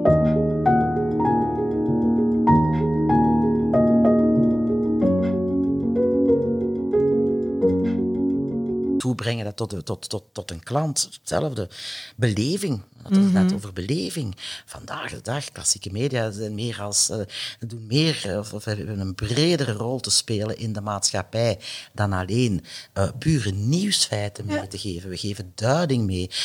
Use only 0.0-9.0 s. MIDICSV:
0, 0, Header, 1, 2, 480
1, 0, Start_track
1, 0, Tempo, 606673
1, 55, Time_signature, 4, 2, 24, 8
1, 1976, Tempo, 630252
1, 4856, Tempo, 660793
1, 5336, Tempo, 697674
1, 6755, End_track
2, 0, Start_track
2, 0, Title_t, "Felt piano"
2, 0, Program_c, 0, 0
2, 0, Control_c, 0, 64, 127
2, 42, Note_on_c, 0, 75, 75
2, 56, Note_on_c, 0, 39, 47
2, 69, Control_c, 0, 64, 0
2, 164, Note_on_c, 0, 58, 36
2, 181, Control_c, 0, 64, 127
2, 282, Note_on_c, 0, 68, 41
2, 363, Note_off_c, 0, 58, 0
2, 398, Note_on_c, 0, 63, 37
2, 482, Note_off_c, 0, 68, 0
2, 520, Note_on_c, 0, 78, 80
2, 531, Note_off_c, 0, 75, 0
2, 532, Note_on_c, 0, 46, 36
2, 601, Note_off_c, 0, 63, 0
2, 641, Note_on_c, 0, 58, 38
2, 727, Note_off_c, 0, 46, 0
2, 760, Note_on_c, 0, 68, 43
2, 841, Note_off_c, 0, 58, 0
2, 876, Note_on_c, 0, 63, 36
2, 946, Note_on_c, 0, 82, 48
2, 955, Note_off_c, 0, 78, 0
2, 959, Note_off_c, 0, 68, 0
2, 987, Note_off_c, 0, 39, 0
2, 987, Note_on_c, 0, 80, 67
2, 1000, Note_on_c, 0, 46, 35
2, 1007, Note_off_c, 0, 82, 0
2, 1077, Note_off_c, 0, 63, 0
2, 1122, Note_on_c, 0, 58, 37
2, 1198, Note_off_c, 0, 46, 0
2, 1249, Note_on_c, 0, 68, 42
2, 1318, Note_off_c, 0, 58, 0
2, 1369, Note_on_c, 0, 63, 38
2, 1441, Note_off_c, 0, 68, 0
2, 1485, Note_on_c, 0, 46, 43
2, 1561, Note_off_c, 0, 63, 0
2, 1607, Note_on_c, 0, 58, 34
2, 1680, Note_off_c, 0, 46, 0
2, 1722, Note_on_c, 0, 68, 34
2, 1803, Note_off_c, 0, 58, 0
2, 1851, Note_on_c, 0, 63, 40
2, 1923, Note_off_c, 0, 68, 0
2, 1955, Note_on_c, 0, 82, 80
2, 1962, Note_off_c, 0, 80, 0
2, 1967, Note_on_c, 0, 39, 52
2, 1989, Control_c, 0, 64, 0
2, 2047, Note_off_c, 0, 63, 0
2, 2089, Note_on_c, 0, 58, 38
2, 2138, Control_c, 0, 64, 127
2, 2209, Note_on_c, 0, 68, 40
2, 2282, Note_off_c, 0, 58, 0
2, 2325, Note_on_c, 0, 63, 42
2, 2401, Note_off_c, 0, 68, 0
2, 2429, Note_on_c, 0, 80, 78
2, 2440, Note_on_c, 0, 46, 38
2, 2441, Note_off_c, 0, 82, 0
2, 2518, Note_off_c, 0, 63, 0
2, 2559, Note_on_c, 0, 58, 40
2, 2634, Note_off_c, 0, 46, 0
2, 2686, Note_on_c, 0, 68, 41
2, 2753, Note_off_c, 0, 58, 0
2, 2808, Note_on_c, 0, 63, 34
2, 2876, Note_off_c, 0, 68, 0
2, 2891, Note_off_c, 0, 39, 0
2, 2914, Note_off_c, 0, 80, 0
2, 2919, Note_on_c, 0, 75, 69
2, 2929, Note_on_c, 0, 46, 36
2, 2998, Note_off_c, 0, 63, 0
2, 3043, Note_on_c, 0, 58, 34
2, 3119, Note_off_c, 0, 46, 0
2, 3144, Note_off_c, 0, 75, 0
2, 3155, Note_on_c, 0, 75, 75
2, 3163, Note_on_c, 0, 68, 39
2, 3237, Note_off_c, 0, 58, 0
2, 3269, Note_on_c, 0, 63, 34
2, 3358, Note_off_c, 0, 68, 0
2, 3397, Note_on_c, 0, 46, 42
2, 3402, Note_off_c, 0, 75, 0
2, 3471, Note_off_c, 0, 63, 0
2, 3518, Note_on_c, 0, 58, 33
2, 3595, Note_off_c, 0, 46, 0
2, 3647, Note_on_c, 0, 68, 37
2, 3715, Note_off_c, 0, 58, 0
2, 3767, Note_on_c, 0, 63, 38
2, 3840, Note_off_c, 0, 68, 0
2, 3888, Note_off_c, 0, 63, 0
2, 3893, Note_on_c, 0, 73, 80
2, 3899, Note_on_c, 0, 42, 53
2, 3901, Control_c, 0, 64, 0
2, 4021, Note_on_c, 0, 58, 34
2, 4038, Control_c, 0, 64, 127
2, 4133, Note_on_c, 0, 66, 38
2, 4210, Note_off_c, 0, 58, 0
2, 4263, Note_on_c, 0, 61, 33
2, 4327, Note_off_c, 0, 66, 0
2, 4384, Note_on_c, 0, 49, 36
2, 4451, Note_off_c, 0, 61, 0
2, 4511, Note_on_c, 0, 58, 37
2, 4571, Note_off_c, 0, 49, 0
2, 4608, Note_on_c, 0, 71, 69
2, 4617, Note_off_c, 0, 73, 0
2, 4617, Note_on_c, 0, 66, 40
2, 4695, Note_off_c, 0, 58, 0
2, 4741, Note_on_c, 0, 61, 35
2, 4810, Note_off_c, 0, 66, 0
2, 4834, Note_off_c, 0, 42, 0
2, 4854, Note_off_c, 0, 71, 0
2, 4856, Note_on_c, 0, 70, 64
2, 4865, Note_on_c, 0, 49, 35
2, 4931, Note_off_c, 0, 61, 0
2, 4983, Note_on_c, 0, 58, 33
2, 5051, Note_off_c, 0, 49, 0
2, 5096, Note_on_c, 0, 66, 37
2, 5171, Note_off_c, 0, 58, 0
2, 5215, Note_on_c, 0, 61, 35
2, 5289, Note_off_c, 0, 66, 0
2, 5329, Note_on_c, 0, 68, 73
2, 5337, Note_off_c, 0, 70, 0
2, 5342, Note_on_c, 0, 49, 36
2, 5407, Note_off_c, 0, 61, 0
2, 5455, Note_on_c, 0, 58, 32
2, 5526, Note_off_c, 0, 49, 0
2, 5571, Note_on_c, 0, 66, 29
2, 5644, Note_off_c, 0, 58, 0
2, 5693, Note_on_c, 0, 61, 33
2, 5763, Note_off_c, 0, 66, 0
2, 5800, Note_on_c, 0, 70, 65
2, 5808, Note_off_c, 0, 68, 0
2, 5808, Note_on_c, 0, 42, 41
2, 5828, Control_c, 0, 64, 0
2, 5887, Note_off_c, 0, 61, 0
2, 5937, Note_on_c, 0, 58, 28
2, 5944, Control_c, 0, 64, 127
2, 6051, Note_on_c, 0, 66, 36
2, 6131, Note_off_c, 0, 58, 0
2, 6168, Note_on_c, 0, 61, 35
2, 6247, Note_off_c, 0, 66, 0
2, 6296, Note_on_c, 0, 49, 32
2, 6366, Note_off_c, 0, 61, 0
2, 6417, Note_on_c, 0, 58, 32
2, 6490, Note_off_c, 0, 49, 0
2, 6536, Note_on_c, 0, 66, 35
2, 6610, Note_off_c, 0, 58, 0
2, 6655, Note_on_c, 0, 61, 26
2, 6728, Note_off_c, 0, 66, 0
2, 6747, Note_off_c, 0, 42, 0
2, 6755, Note_off_c, 0, 61, 0
2, 6755, Note_off_c, 0, 70, 0
2, 6755, End_track
0, 0, End_of_file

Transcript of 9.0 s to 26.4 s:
Hoe breng je dat tot, tot, tot, tot een klant? Hetzelfde. Beleving. We hadden het net over beleving. Vandaag de dag, klassieke media zijn meer als, eh, doen meer, eh, of, of hebben een bredere rol te spelen in de maatschappij dan alleen eh, pure nieuwsfeiten mee te geven. We geven duiding mee.